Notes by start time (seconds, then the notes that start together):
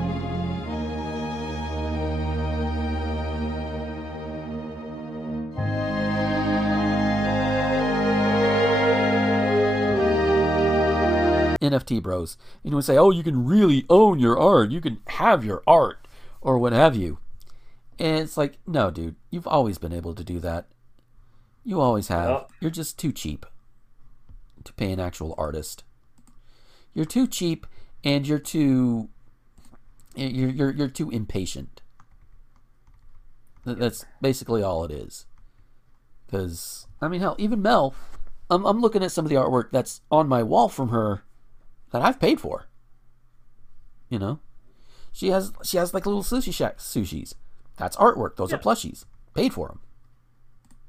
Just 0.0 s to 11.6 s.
Already playing: F1 F2 G#3 C#4 F4 G#4
0.06 F5
0.68 D#2 A#3 D#4 A#4 D#5 G#5
1.96 G5
5.56 G#1 G#2 G#3 C4 D#4 C5 D#5 G#5 C6
6.15 G5
6.71 F5 G#5 C6
7.25 C5 A#5
7.78 A#4 D#5 C6
8.31 C#5 F5
8.87 C5 D#5 G#5
9.42 G#4 G#5
9.97 D#2 G3 A#3 D#4 G4 D#5 G5 A#5
10.53 D#5
11.05 F4 A#5